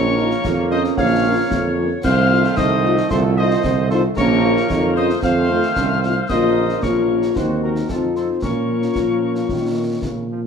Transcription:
Already playing: tuba A#1, trombone section F3 A#3, euphonium C#4, woodwind section A#4, cornet C#5, piccolo C#6
0.18 french horn section A#3 C#4 F4, euphonium D#4
0.31 snare
0.44 tuba F2, euphonium F4, concert bass drum, snare
0.71 french horn section A#3 C#4 F4, euphonium C#4, woodwind section C5, cornet D#5, piccolo D#6
0.84 snare
0.97 tuba A#1, woodwind section C#5, cornet F5, piccolo F6, concert bass drum, snare
1.25 french horn section A#3 C#4 F4
1.51 tuba F2, concert bass drum, snare
1.77 french horn section A#3 C#4 F4
2.04 tuba C2, trombone section D#3 A3, euphonium C4, woodwind section C5, cornet F5, piccolo F6, concert bass drum, snare, crash
2.31 french horn section A3 D#4 F4
2.44 snare
2.57 tuba C2, euphonium D#4, woodwind section C5, cornet D#5, piccolo D#6, concert bass drum, snare
2.84 french horn section A3 D#4 F4
2.98 snare
3.10 tuba C2, euphonium F4, woodwind section A4, cornet C5, piccolo C6, concert bass drum, snare
3.37 french horn section A3 D#4 F4, woodwind section C5, cornet D#5, piccolo D#6
3.51 snare
3.64 tuba C2, euphonium C4, concert bass drum, snare
3.90 french horn section A3 D#4 F4, euphonium D#4, woodwind section A4, cornet C5, piccolo C6, snare
4.17 tuba A#1, trombone section F3 A#3, euphonium C#4, woodwind section A#4, cornet C#5, piccolo C#6, concert bass drum, snare
4.43 french horn section A#3 C#4 F4, euphonium F4
4.57 snare
4.70 tuba F2, euphonium D#4, concert bass drum, snare
4.96 french horn section A#3 C#4 F4, euphonium C#4, woodwind section C5, cornet D#5, piccolo D#6
5.10 snare
5.22 tuba F2, trombone section D#3 A3, euphonium C4, woodwind section C5, cornet F5, piccolo F6, concert bass drum, snare
5.50 french horn section A3 D#4 F4, euphonium A3
5.63 snare
5.76 tuba C2, euphonium C#4, concert bass drum, snare
6.03 french horn section A3 D#4 F4, euphonium C4, snare
6.29 tuba A#1, trombone section F3 A#3, euphonium A#3, french horn section A#3 C#4 F4, woodwind section C5, cornet D#5, piccolo D#6, concert bass drum, snare, crash
6.69 snare
6.83 tuba A#1, french horn section A#3 C#4 F4, euphonium F4, woodwind section A#4, cornet C#5, piccolo C#6, concert bass drum, snare
7.09 euphonium C#4
7.23 snare
7.36 tuba D#2, trombone section F#3 C4, french horn section C4 D#4 F#4, euphonium D#4, woodwind section F#4, cornet C5, piccolo C6, concert bass drum, snare
7.63 woodwind section F#4, cornet A#4, piccolo A#5
7.76 snare
7.89 tuba F2, trombone section F3 D#4, french horn section C4 D#4 F4, euphonium C4, woodwind section F4, cornet A4, piccolo A5, concert bass drum, snare
8.16 woodwind section A4, cornet C5, piccolo C6, snare
8.42 tuba A#2, trombone section F3 C#4, french horn section A#3 C#4 F4, euphonium C#4, woodwind section A#4, cornet C#5, piccolo C#6, concert bass drum, snare
8.82 snare
8.96 tuba A#2, trombone section F3, concert bass drum, snare
9.35 snare
9.49 tuba A#2, trombone section D#3, concert bass drum, snare
10.02 tuba A#2, trombone section C#3, concert bass drum, snare
10.30 trombone section F3

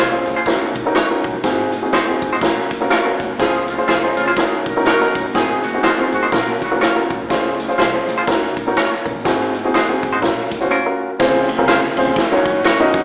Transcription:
Already playing: upright bass C2
0.12 grand piano C#4 F4 G#4 C5
0.26 upright bass C#2, closed hi-hat
0.36 clean electric guitar F4 G#4 C5
0.46 upright bass D#2, grand piano C#4 D#4 F#4 A#4, kick, snare, closed hi-hat
0.75 upright bass A#1, kick, closed hi-hat
0.86 grand piano C#4 D#4 F#4 A#4
0.95 clean electric guitar D#4 F#4 C#5, snare, closed hi-hat
1.10 grand piano C#4 D#4 F#4 A#4
1.24 upright bass A#1, kick, closed hi-hat
1.34 upright bass A1
1.43 upright bass G#1, grand piano C4 D#4 F#4 G#4, kick, snare, closed hi-hat
1.72 closed hi-hat
1.82 grand piano C4 D#4 F#4 G#4
1.92 upright bass F#1, clean electric guitar D#4 F#4 C5, snare, closed hi-hat
2.07 grand piano C4 D#4 F#4 G#4
2.22 upright bass G#1, kick, closed hi-hat
2.33 clean electric guitar D#4 F#4 C5
2.41 upright bass A#1, grand piano C#4 F4 F#4 A#4, kick, snare, closed hi-hat
2.71 upright bass F1, kick, closed hi-hat
2.81 grand piano C#4 F4 F#4 A#4
2.90 clean electric guitar F4 A#4 C#5, snare, closed hi-hat
3.05 grand piano C#4 F4 F#4 A#4
3.20 upright bass F1, kick, snare, closed hi-hat
3.29 upright bass D2
3.39 upright bass C#2, horn section F3 C#4 G#4, grand piano C#4 F4 G#4 C5, kick, snare, closed hi-hat
3.68 horn section C#3 C4 F4, closed hi-hat
3.78 grand piano C#4 F4 G#4 C5
3.88 upright bass C2, horn section D#3 C4 D#4, clean electric guitar F4 G#4 C5, snare, closed hi-hat
4.03 grand piano C#4 F4 G#4 C5
4.17 upright bass C#2, horn section C#3 C4 F4, closed hi-hat
4.28 clean electric guitar F4 G#4 C5
4.36 upright bass D#2, horn section G#3 F4 G#4, grand piano C#4 D#4 F#4 A#4, kick, snare, closed hi-hat
4.66 upright bass A#1, horn section F#3 D#4 A#4, kick, closed hi-hat
4.76 grand piano C#4 D#4 F#4 A#4
4.85 horn section F#3 D#4 A#4, clean electric guitar D#4 F#4 C#5, snare, closed hi-hat
5.01 grand piano C#4 D#4 F#4 A#4
5.15 upright bass A#1, kick, snare, closed hi-hat
5.24 upright bass A1
5.34 upright bass G#1, horn section D#3 C4 G#4, grand piano C4 D#4 F#4 G#4, kick, snare, closed hi-hat
5.64 horn section D#3 C4 F#4, closed hi-hat
5.73 grand piano C4 D#4 F#4 G#4
5.83 horn section F3 C#4 F4, clean electric guitar D#4 F#4 C5, snare, closed hi-hat
5.97 grand piano C4 D#4 F#4 G#4, muted upright bass stroke
6.12 upright bass D#2, horn section D#3 C4 F#4, closed hi-hat
6.23 clean electric guitar D#4 F#4 C5
6.32 upright bass A#2, horn section F#3 F4 A#4, grand piano C#4 F4 F#4 A#4, kick, snare, closed hi-hat
6.62 upright bass C#2, horn section C#3 A#3 F#4, kick, closed hi-hat
6.71 grand piano C#4 F4 F#4 A#4
6.81 clean electric guitar F4 A#4 C#5, snare, closed hi-hat
6.95 grand piano C#4 F4 F#4 A#4
7.10 upright bass A#1, kick, closed hi-hat
7.20 upright bass D2
7.29 upright bass C#2, grand piano C#4 F4 G#4 C5, kick, snare, closed hi-hat
7.60 closed hi-hat
7.68 grand piano C#4 F4 G#4 C5
7.78 upright bass C2, clean electric guitar F4 G#4 C5, snare, closed hi-hat
7.93 grand piano C#4 F4 G#4 C5
8.07 upright bass C#2, closed hi-hat
8.18 clean electric guitar F4 G#4 C5
8.27 upright bass D#2, grand piano C#4 D#4 F#4 A#4, kick, snare, closed hi-hat
8.57 upright bass A#1, kick, closed hi-hat
8.67 grand piano C#4 D#4 F#4 A#4
8.77 grand piano F4 C#5, clean electric guitar F#4 A#4 C#5, snare, closed hi-hat
9.05 upright bass A#1, grand piano C#4 A#4, kick, closed hi-hat
9.15 upright bass A1
9.25 upright bass G#1, grand piano C4 D#4 F#4 G#4, kick, snare, closed hi-hat
9.54 closed hi-hat
9.64 grand piano C4 D#4 F#4 G#4
9.74 upright bass F#1, clean electric guitar D#4 F#4 C5, snare, closed hi-hat
9.89 grand piano C4 D#4 F#4 G#4
10.03 upright bass G#1, kick, closed hi-hat
10.13 clean electric guitar D#4 F#4 C5
10.22 upright bass A#1, grand piano C#4 F4 F#4 A#4, kick, snare, closed hi-hat
10.51 upright bass C#2, kick, closed hi-hat
10.61 grand piano C#4 F4 F#4 C5
10.71 clean electric guitar C#4 F4 A#4
10.85 grand piano C#4 F4 F#4 A#4
11.19 upright bass C#2, tonewheel organ C#3 C4 F4, grand piano C4 C#4 F4 G#4 C5, kick, snare, ride, tambourine
11.48 ride, tambourine
11.58 upright bass C2, grand piano C4 C#4 F4 G#4 A#4
11.68 clean electric guitar F4 G#4 C5, snare, ride, tambourine
11.97 upright bass C#2, grand piano C4 C#4 F4 G#4 C5, ride, tambourine
12.07 upright bass C#2
12.16 upright bass D#2, tonewheel organ D#3 C#4 F#4, kick, snare, ride, tambourine
12.31 grand piano C#4 D#4 F#4 A#4 C#5, muted upright bass stroke
12.45 upright bass F#2, kick, ride, tambourine
12.64 clean electric guitar F#4 A#4 C#5, snare, ride, tambourine
12.80 grand piano C#4 D#4 F#4 A#4 D#5
12.94 upright bass D#2, kick, snare, ride, tambourine

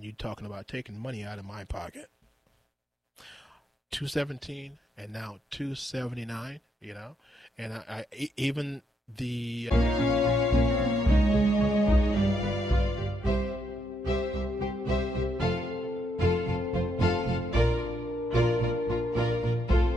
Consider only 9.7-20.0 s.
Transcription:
Already playing: cello section C#4, french horn section F4 C#5, violin section C#5 F5
9.71 double bass section A#1, viola section A#3, taiko
9.81 cello section D#4
9.98 double bass section A#1, cello section C#4, viola section C#4
10.26 double bass section A#1, viola section F4
10.52 double bass section A#1, viola section A#3, cello section C#4, taiko
10.71 cello section C4
10.79 double bass section A#1, viola section C#4
10.89 cello section A#3
11.06 double bass section C#2, cello section G#3, viola section D#4, french horn section G#4 D#5, violin section D#5, taiko
11.33 double bass section C#2, viola section G#4
11.60 double bass section C#2, viola section C#5
11.88 double bass section C#2, viola section D#4, taiko
12.15 double bass section G1, cello section G3, french horn section F4 B4, viola section G4, violin section D5 F5
12.43 double bass section G1, viola section B4
12.70 double bass section G1, viola section F4, taiko
12.97 double bass section G1, viola section G4
13.24 double bass section C2, cello section C2, french horn section C4 G4, viola section G4, violin section C5 E5, taiko
14.06 double bass section C2, cello section C2, viola section G4, violin section C5 E5
14.33 double bass section C2, cello section C2, viola section G4, violin section C5 E5
14.60 double bass section C2, cello section C2, viola section G4, violin section G4 C5
14.87 double bass section C2, cello section C2, viola section G4, violin section C5 E5
15.14 double bass section C2, cello section C2, viola section G4, violin section C5 E5
15.40 double bass section F1, cello section F2, viola section F4, french horn section A4, violin section A4 F5
16.20 double bass section F1, cello section F2, viola section F4, violin section A4 F5
16.47 double bass section F1, cello section F2, viola section F4, violin section A4 F5
16.73 double bass section F1, cello section F2, viola section F4, violin section F4 C5
17.00 double bass section F1, cello section F2, viola section F4, violin section A4 F5
17.27 double bass section F1, cello section F2, viola section F4, violin section A4 F5
17.53 double bass section A#1, cello section A#2, french horn section D4 A#4, viola section F4, violin section A#4 D5, taiko
18.34 double bass section A#1, cello section A#2, viola section F4, violin section A#4 D5
18.61 double bass section A#1, cello section A#2, viola section F4, violin section A#4 D5
18.88 double bass section A#1, cello section A#2, violin section F4 A#4, viola section F4
19.16 double bass section A#1, cello section A#2, viola section F4, violin section A#4 D5
19.43 double bass section A#1, cello section A#2, viola section F4, violin section A#4 D5
19.69 double bass section F1, cello section F2, french horn section C4 A4, viola section F4, violin section A4 C5, taiko

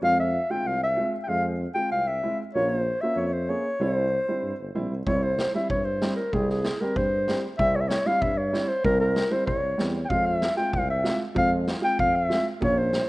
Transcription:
0.02 tuba F2, upright piano G#3 C4 F4, clarinet F5
0.20 clarinet E5
0.50 upright piano G#3 C4 F4, clarinet G5
0.64 tuba C2, clarinet F5
0.83 clarinet E5
0.96 upright piano G#3 C4 F4
1.23 upright piano G#3 C4, clarinet G5
1.27 tuba F2, upright piano G#4, clarinet F5
1.75 upright piano G#3 C4 F4, clarinet G5
1.91 tuba C2, clarinet F5
2.07 clarinet E5
2.23 upright piano G#3 C4 E4
2.55 tuba A#1, upright piano A#3 C#4 F4, clarinet C#5
2.68 clarinet C5
3.01 upright piano A#3 C#4 F4, clarinet E5
3.16 tuba F2, clarinet C#5 E5
3.25 clarinet C#5
3.33 clarinet C5
3.49 upright piano A#3 C#4 G#4, clarinet C#5
3.80 tuba C2, upright piano G3 C4 E4, clarinet C#5
3.94 clarinet C5
4.28 upright piano G3 C4 E4
4.43 tuba G2
4.59 tuba G1
4.74 tuba A#1, upright piano G3 C4 E4
4.90 tuba C2
5.06 tuba C2, upright piano G3 C4 E4, clarinet C#5, kick
5.23 clarinet C5
5.38 snare
5.54 upright piano G3 C4 E4, clarinet E5
5.70 tuba G2, clarinet C#5, kick
5.85 clarinet C5
6.01 upright piano G3 C4 E4, snare
6.16 clarinet A#4
6.33 tuba C2, upright piano G3 C4 G4, clarinet G#4, kick
6.49 clarinet G#4, snare
6.64 snare
6.81 upright piano G3 C4 G4, clarinet A#4
6.96 tuba G2, clarinet C5, kick
7.28 upright piano G3 C4 G4, snare
7.58 tuba C2, upright piano G3 C4 G4, clarinet E5, kick
7.76 clarinet C#5
7.81 clarinet E5
7.88 clarinet C#5, snare
8.06 upright piano G3 C4 E4, clarinet F5
8.22 tuba G2, clarinet E5, kick
8.37 clarinet C#5
8.53 upright piano G3 C4 E4, snare
8.68 clarinet C5
8.84 tuba C2, upright piano G3 C4 G4, clarinet A#4, kick
9.00 clarinet A#4
9.16 snare
9.31 upright piano G3 C4 E4, clarinet C5
9.47 tuba C2, clarinet C#5, kick
9.78 tuba E2, upright piano G3 C4 G4, snare
10.05 clarinet F5 G5
10.10 tuba F2, upright piano G#3 C4 F4, kick
10.26 clarinet E5
10.42 snare
10.56 upright piano G#3 C4 F4, clarinet G5
10.73 tuba C2, clarinet F5, kick
10.90 clarinet E5
11.03 upright piano G#3 C4 F4, snare
11.35 tuba F2, upright piano G#3 C4 F4, clarinet F5, kick
11.67 snare
11.81 upright piano G#3 C4 F4, clarinet G5
11.99 tuba F2, clarinet F5, kick
12.16 clarinet E5
12.29 upright piano G#3 C4 F4, snare
12.60 tuba A#1, upright piano A#3 C#4 F4, clarinet C#5, kick
12.78 clarinet C5
12.93 snare

